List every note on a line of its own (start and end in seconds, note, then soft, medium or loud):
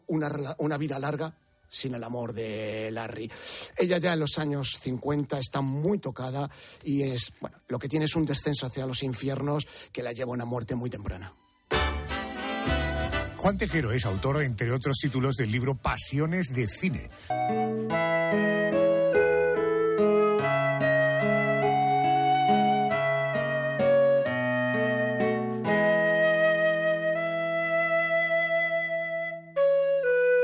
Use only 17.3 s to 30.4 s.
17.30 17.88 B2 medium
17.30 17.75 D#4 medium
17.30 17.63 F#5 medium
17.49 17.91 A3 soft
17.90 20.35 E3 medium
17.90 18.34 E5 medium
18.31 18.97 G#3 medium
18.31 18.72 D#5 medium
18.72 19.39 E4 medium
18.72 19.14 C#5 medium
19.13 19.82 G#4 medium
19.13 19.56 B4 medium
19.55 20.23 E4 soft
19.55 20.00 A4 medium
19.98 20.40 G#3 medium
19.98 20.40 G#4 medium
20.39 22.86 C#3 medium
20.39 20.80 E5 medium
20.80 21.46 C#4 medium
20.80 21.21 D#5 medium
21.20 21.88 G#3 soft
21.20 21.64 E5 medium
21.62 22.31 G#4 medium
21.62 22.90 F#5 loud
22.04 22.73 E4 medium
22.48 22.91 G#3 medium
22.90 24.21 C#3 medium
22.90 23.35 E5 medium
23.34 23.78 A#3 soft
23.34 23.81 D#5 medium
23.79 24.21 A#3 soft
23.79 24.21 F#4 medium
23.79 24.27 C#5 medium
24.25 25.65 B2 medium
24.25 25.37 D#5 loud
24.73 25.19 A3 soft
25.20 25.65 A3 soft
25.20 25.64 F#4 medium
25.64 30.44 E3 medium
25.64 30.44 G#3 soft
25.64 30.44 G#4 soft
25.64 27.17 D#5 loud
27.15 29.30 E5 medium
29.56 30.05 C#5 medium
30.03 30.44 B4 medium